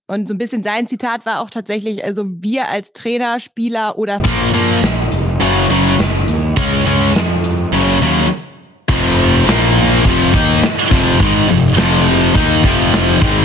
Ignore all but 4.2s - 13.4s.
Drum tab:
CC |--------|--------|x-------|--------|
HH |xxxxxxxx|xxxxxx--|--o-o-o-|o-o-o-o-|
SD |--o---o-|--o-----|--o---o-|--o---o-|
BD |o-------|o-------|o---oo-o|o---oo-o|